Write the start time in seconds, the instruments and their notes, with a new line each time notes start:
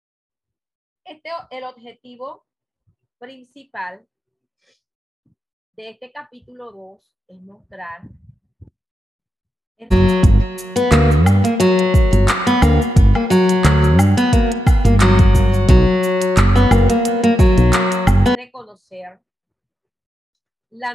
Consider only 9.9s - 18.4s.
9.90 fretless electric bass F#1, nylon-string guitar F#3, shaker
10.09 shaker
10.23 fretless electric bass G1, kick, closed hi-hat, shaker
10.58 shaker
10.76 nylon-string guitar B3, closed hi-hat, shaker
10.91 fretless electric bass D2, nylon-string guitar A#3, clap, closed hi-hat, shaker
11.11 shaker
11.26 fretless electric bass G2, low woodblock, shaker
11.44 nylon-string guitar A#3, closed hi-hat, shaker
11.60 nylon-string guitar F#3, closed hi-hat, shaker
11.79 closed hi-hat
11.94 kick, shaker
12.13 fretless electric bass G1, closed hi-hat, shaker
12.28 clap, closed hi-hat, shaker
12.47 nylon-string guitar B3, closed hi-hat, shaker
12.62 fretless electric bass D2, nylon-string guitar A#3, low woodblock, shaker
12.82 shaker
12.96 fretless electric bass G1, kick, closed hi-hat, shaker
13.15 nylon-string guitar A#3, low woodblock
13.30 nylon-string guitar F#3, shaker
13.49 closed hi-hat, shaker
13.64 fretless electric bass D2, clap, closed hi-hat, shaker
13.84 shaker
13.98 fretless electric bass G2, low woodblock, shaker
14.17 nylon-string guitar B3, closed hi-hat, shaker
14.33 nylon-string guitar A#3, kick, closed hi-hat, shaker
14.52 closed hi-hat
14.67 kick, low woodblock, shaker
14.85 fretless electric bass G1, nylon-string guitar A#3, closed hi-hat, shaker
15.00 nylon-string guitar F#3, clap, closed hi-hat, shaker
15.19 kick, closed hi-hat, shaker
15.35 kick, shaker
15.54 shaker
15.69 fretless electric bass B1, nylon-string guitar F#3, kick, closed hi-hat, shaker
16.03 shaker
16.22 closed hi-hat, shaker
16.37 fretless electric bass F#1, clap, closed hi-hat, shaker
16.55 nylon-string guitar B3, shaker
16.71 fretless electric bass F#1, nylon-string guitar A#3, low woodblock, shaker
16.89 nylon-string guitar A#3, closed hi-hat, shaker
17.05 closed hi-hat, shaker
17.23 nylon-string guitar A#3, closed hi-hat
17.39 nylon-string guitar F#3, kick, shaker
17.58 fretless electric bass B1, closed hi-hat, shaker
17.73 clap, closed hi-hat, shaker
17.92 closed hi-hat, shaker
18.07 fretless electric bass F#1, low woodblock, shaker
18.26 nylon-string guitar B3, shaker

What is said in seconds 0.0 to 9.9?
este, el objetivo principal de este capítulo 2 es mostrar, es